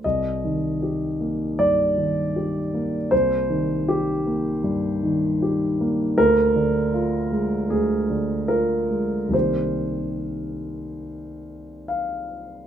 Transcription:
X:1
M:4/4
L:1/8
Q:1/4=78
K:Cm
V:1 name="Grand piano"
e4 d4 | c2 G4- G z | B4 A2 B2 | c6 f2 |]
V:2 name="Grand piano" clef=bass
C,, E, G B, G,, E, G B, | C,, E,2 B, G,, E, G B, | D,, D, F A, D,, D, F A, | [C,,E,B,G]8 |]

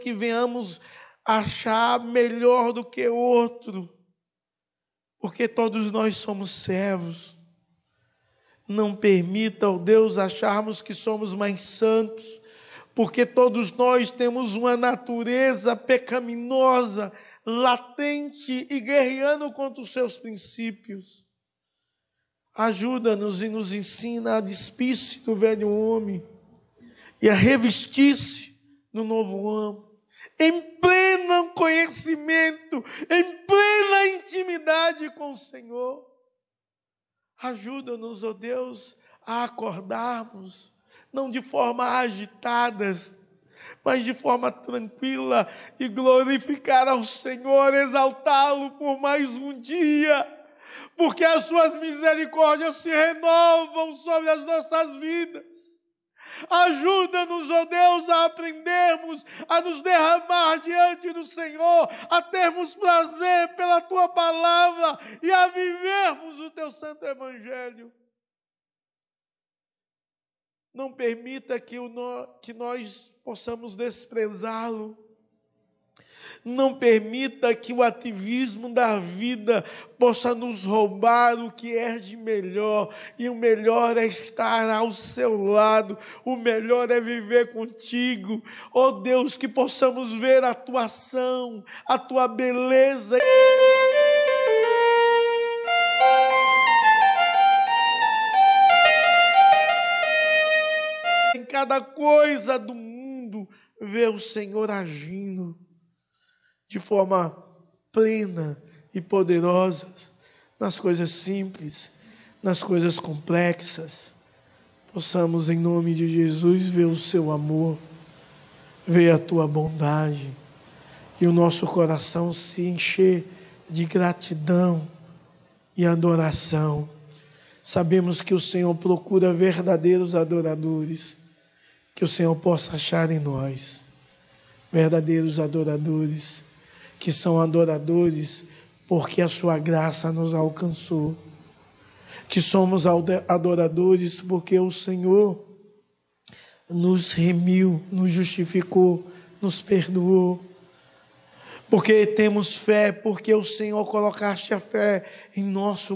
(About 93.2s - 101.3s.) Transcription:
X:1
M:4/4
L:1/16
Q:1/4=88
K:Gm
V:1 name="Violin"
c2 c2 d2 c A B4- B z f2 | [cg]2 c'2 b a g f g2 b2 a2 g2 | f e f2 g e f2 e4- e z f2 |]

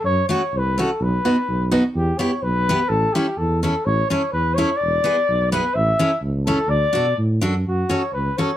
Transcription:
X:1
M:2/4
L:1/8
Q:1/4=126
K:D
V:1 name="Flugelhorn"
c c B A | B3 z | G c B2 | A G A A |
c c B c | d3 B | e2 z A | d2 z2 |
[K:F#m] F c B c |]
V:2 name="Steel-string acoustic guitar"
z [A,CF] z [A,CF] | z [B,^DF] z [B,DF] | z [B,EG] z [B,EG] | z [CEA] z [CEA] |
z [CEA] z [CEA] | z [B,E^G] z [B,EG] | z [CEA] z [CEA] | z [DFA] z [DFA] |
[K:F#m] z [CFA] z [CFA] |]
V:3 name="Tuba" clef=bass
F,, z =C,,2 | B,,, z B,,,2 | E,, z B,,,2 | A,,, z E,,2 |
A,,, z E,,2 | E,,, z B,,,2 | A,,, z C,,2 | D,, B,, A,, F,, |
[K:F#m] F,, z C,, z |]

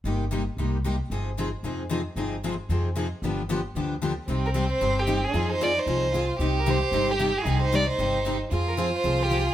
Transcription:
X:1
M:4/4
L:1/8
Q:"Swing" 1/4=227
K:Cm
V:1 name="Violin"
z8 | z8 | z8 | z8 |
z B c c2 G2 A- | A c d c4 z | z B c c2 G2 A- | A c d c4 z |
z B c c2 G2 A |]
V:2 name="Violin"
z8 | z8 | z8 | z8 |
C8 | E6 F2 | G8 | E6- E z |
F8 |]
V:3 name="Steel-string acoustic guitar"
[C,G,B,EG] z [C,G,B,EG] z [C,G,B,EG] z [C,G,B,EG] z | [C,F,CEA] z [C,F,CEA] z [C,F,CEA] z [C,F,CEA] z | [C,F,CEA] z [C,F,CEA] z [C,F,CEA] z [C,F,CEA] z | [D,F,=B,DG] z [D,F,B,DG] z [D,F,B,DG] z [D,F,B,DG] z |
[C,G,CEG] z [C,G,CEG] z [C,G,CEG] z [C,G,CEG] z | [F,CFA] z [F,CFA] z [F,CFA] z [F,CFA] z | [C,G,CEG] z [C,G,CEG] z [C,G,CEG] z [C,G,CEG] z | [C,G,CEG] z [C,G,CEG] z [C,G,CEG] z [C,G,CEG] z |
[F,CFA] z [F,CFA] z [F,CFA] z [F,CFA] z |]
V:4 name="Steel-string acoustic guitar"
[C,G,B,EG] z [C,G,B,EG] z [C,G,B,EG] z [C,G,B,EG] z | [C,F,CEA] z [C,F,CEA] z [C,F,CEA] z [C,F,CEA] z | [C,F,CEA] z [C,F,CEA] z [C,F,CEA] z [C,F,CEA] z | [D,F,=B,DG] z [D,F,B,DG] z [D,F,B,DG] z [D,F,B,DG] z |
[C,G,CEG] z [C,G,CEG] z [C,G,CEG] z [C,G,CEG] z | [F,CFA] z [F,CFA] z [F,CFA] z [F,CFA] z | [C,G,CEG] z [C,G,CEG] z [C,G,CEG] z [C,G,CEG] z | [C,G,CEG] z [C,G,CEG] z [C,G,CEG] z [C,G,CEG] z |
[F,CFA] z [F,CFA] z [F,CFA] z [F,CFA] z |]
V:5 name="Upright bass" clef=bass
G,,,4 C,,4 | G,,,4 F,,4 | G,,,4 F,,4 | G,,,4 D,,4 |
C,,4 G,,,4 | F,,4 C,,4 | C,,4 G,,,4 | C,,4 G,,,4 |
F,,4 C,,4 |]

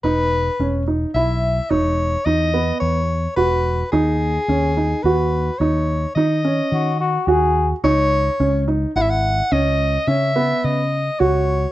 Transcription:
X:1
M:7/4
L:1/16
Q:1/4=108
K:G#phr
V:1 name="Soprano saxophone"
B6 z2 e4 c4 d4 c4 B4 | G8 B4 c4 d8 z4 | c6 z2 f/2 e/2 f3 d4 e4 d4 c4 |]
V:2 name="Trombone"
z24 z4 | z16 z4 F2 F2 G3 z | z24 z4 |]
V:3 name="Grand piano"
D4 C2 D2 E4 D4 D2 B,4 z2 F4 | D4 C2 D2 F4 D4 D2 C4 z2 F4 | D4 C2 D2 E4 C4 C2 B,4 z2 F4 |]
V:4 name="Fretless electric bass" clef=bass
E,,,4 E,,,4 B,,,4 E,,,4 E,,4 E,,4 E,,,4 | D,,4 D,,4 D,,4 D,,4 D,4 D,4 D,,4 | C,,4 C,,4 G,,,4 C,,4 C,4 C,4 C,,4 |]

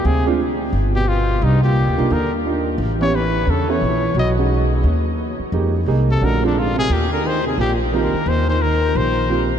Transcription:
X:1
M:4/4
L:1/8
Q:"Swing" 1/4=175
K:Eb
V:1 name="Trumpet"
A z4 G F2 | E G3 B z3 | z ^c =B2 =A c3 | ^d z6 z |
z3 =A B D F _A | G B c A G z B2 | c c B2 c3 z |]
V:2 name="Grand piano"
z [A,CDF] z6 | z3 [B,DEF] z2 [B,DEF]2 | z [=B,^C=EG] z3 [B,CE=A] z2 | z [^G,^C^D^F]3 z4 |
[A,B,EG] z [A,B,EA] z [=A,_DE_G] [_A,C=DF]2 z | z6 [G,B,CF] z | z6 [G,B,CF] z |]
V:3 name="Trombone" clef=bass
C, z4 =B,, B,,2 | G,, B,,3 D, z3 | z =E, E,2 ^C, E,3 | ^F, z6 z |
z3 C, D, F,, A,, C, | B,, D, E, C, B,, z E,2 | E, E, E,2 E,3 z |]
V:4 name="Upright bass" clef=bass
D,,4 G,,,4 | C,,2- (3C,, D,, _C,, E,,4 | =A,,,4 =E,,2 B,,,2 | =B,,,4 ^D,,3 z |
F,,2 C,,2 B,,,4 | E,,4 B,,,3 z | E,,4 B,,,4 |]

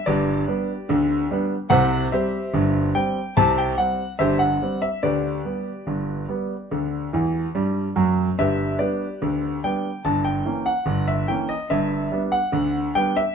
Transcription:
X:1
M:2/4
L:1/16
Q:1/4=72
K:G
V:1 name="Grand piano"
[GBd]8 | [cf]2 [Gce]4 g2 | a g f2 [Gce] f2 e | [GBd]8- |
[GBd]4 z4 | [GBe]2 [GBd]4 g2 | a g2 f2 e g _e | e3 f3 g e |]
V:2 name="Grand piano" clef=bass
[G,,,G,,]2 [G,B,D]2 [D,,D,]2 [G,B,D]2 | [C,,C,]2 [G,C]2 [G,,,G,,]2 [G,C]2 | [C,,C,]2 [G,C]2 [G,,,G,,]2 [G,C]2 | [D,,D,]2 [G,B,]2 [G,,,G,,]2 [G,B,]2 |
[D,,D,]2 [E,,E,]2 [G,,G,]2 [F,,F,]2 | [G,,,G,,]2 [G,B,D]2 [D,,D,]2 [G,B,D]2 | [G,,,G,,]2 [E,_B,_D]2 [G,,,G,,]2 [E,B,D]2 | [G,,,G,,]2 [G,B,D]2 [D,,D,]2 [G,B,D]2 |]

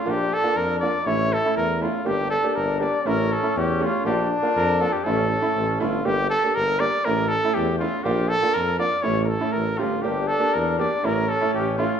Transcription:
X:1
M:2/4
L:1/16
Q:1/4=120
K:none
V:1 name="Cornet"
G2 A2 _B2 d2 | ^c2 A2 _B2 F2 | G2 A2 _B2 d2 | _B2 A2 G2 F2 |
G2 z2 _B2 A G | A6 F2 | G2 A2 _B2 d2 | _B2 A2 G2 F2 |
G2 A2 _B2 d2 | ^c3/2 _B/2 A2 B2 F2 | G2 A2 _B2 d2 | _B2 A2 G2 F2 |]
V:2 name="Trombone"
D8 | E6 z2 | D8 | ^C8 |
D8 | ^C4 C4 | z8 | z8 |
z8 | z8 | D8 | ^C8 |]
V:3 name="Upright piano"
[_B,DF]2 z [B,DF] z2 [B,DF] z | [A,^CE]2 z [A,CE] z2 [A,CE] z | [_B,DG]2 z [B,DG] z2 [B,DG] z | [A,^CE]2 z [A,CE] z2 [A,CG] z |
[_B,DF]2 z [B,DF] z2 [B,DF] z | [A,^CE]2 z [A,CE] z2 [A,CE] z | [_B,DG]2 z [B,DG] z2 [B,DG] z | [A,^CE]2 z [A,CE] z2 [A,CE] z |
[_B,DF]2 z [B,DF] z2 [B,DF] z | [A,^CE]2 z [A,CE] z2 [A,CG] z | [_B,DG]2 z [B,DG] z2 [B,DG] z | [A,^CE]2 z [A,CE] z2 [A,CE] z |]
V:4 name="Tuba" clef=bass
_B,,,4 F,,4 | A,,,4 E,,4 | G,,,4 G,,,4 | A,,,4 E,,4 |
_B,,,4 F,,4 | A,,,4 A,,,2 G,,,2 | G,,,4 G,,,4 | A,,,4 E,,4 |
_B,,,4 F,,4 | A,,,4 A,,,2 G,,,2 | G,,,4 E,,4 | A,,,4 A,,,4 |]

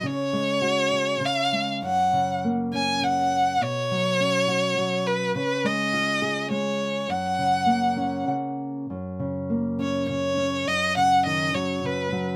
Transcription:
X:1
M:3/4
L:1/16
Q:1/4=102
K:F#
V:1 name="Violin"
c8 e3 z | f4 z2 g2 f4 | c8- c2 B2 | B2 d6 c4 |
f8 z4 | z6 c2 c4 | d2 f2 d2 c2 B3 z |]
V:2 name="Nylon-string guitar" clef=bass
C,2 G,2 F2 G2 C,2 G,2 | F,,2 C,2 A,2 C2 C,4 | B,,2 F,2 C2 F2 F,4 | C,2 G,2 E2 G2 G,4 |
F,,2 C,2 A,2 [Cc]2 [C,f]4 | F,,2 C,2 A,2 C2 C,2 C2 | F,,2 C,2 D,2 F,2 C,2 F,2 |]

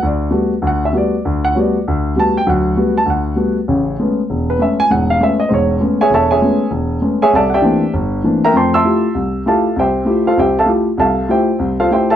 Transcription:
X:1
M:4/4
L:1/8
Q:"Swing" 1/4=197
K:G
V:1 name="Grand piano"
d3 z f e d2- | d f [^cd]3 z a g | f3 a f3 z | z4 z B e ^g |
f =f e _e [c^c]2 z [^Gc=e^g] | [A^cea] [^Gce^g]3 z3 [Gceg] | [Adea] [Gdefg]3 z3 [_Beg_b] | [K:F] [cgac'] [eac'e']3 z2 [Aefa]2 |
[Gceg]3 [FAcf] [Gceg] [Aefa] z2 | [Aefa]2 [ceg]3 [FAcf] [ceg] [Aefa] |]
V:2 name="Grand piano"
D,,2 [G,A,B,F] z D,,2 [G,A,B,F] z | D,,2 [G,A,B,F] z D,,2 [G,A,B,F] z | [D,,F,]2 [G,A,B,F] z D,,2 [G,A,B,F] z | [A,,,^C,]2 [^G,A,B,^C] z E,,,2 [G,A,B,C] z |
[E,,,^G,,]2 [^G,A,B,^C] z [E,,,G,,]2 [G,A,B,C] z | E,,,2 [^G,A,B,^C] z E,,,2 [G,A,B,C] z | C,,2 [E,A,_B,CD] z G,,,2 [E,A,B,CD] z | [K:F] [F,,A,]2 [A,EFG] z C,,2 [A,EFG] z |
C,,2 [A,EFG] z C,,2 [A,EFG] z | C,,2 [A,EFG] z C,,2 [A,EFG] z |]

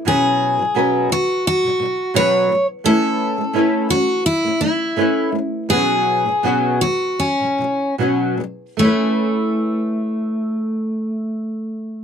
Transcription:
X:1
M:4/4
L:1/16
Q:"Swing 16ths" 1/4=82
K:A
V:1 name="Steel-string acoustic guitar"
G6 F2 F4 c3 z | A6 F2 E2 E4 z2 | G6 F2 C4 z4 | A,16 |]
V:2 name="Nylon-string guitar"
[B,,F,CFB]3 [B,,F,] [B,,F,CFB]2 [B,,F,]2 z [B,,F,] [B,,F,]2 [B,,F,CFB]2 [B,,F,]2 | [A,CEB]3 [A,C] [A,CEB]2 [A,C]2 z [A,C] [A,C]2 [A,CEB]2 [A,C]2 | [B,,F,B,CF]3 [B,,F,] [B,,F,B,CF]2 [B,,F,]2 z [B,,F,] [B,,F,]2 [B,,F,B,CF]2 [B,,F,]2 | [A,CEB]16 |]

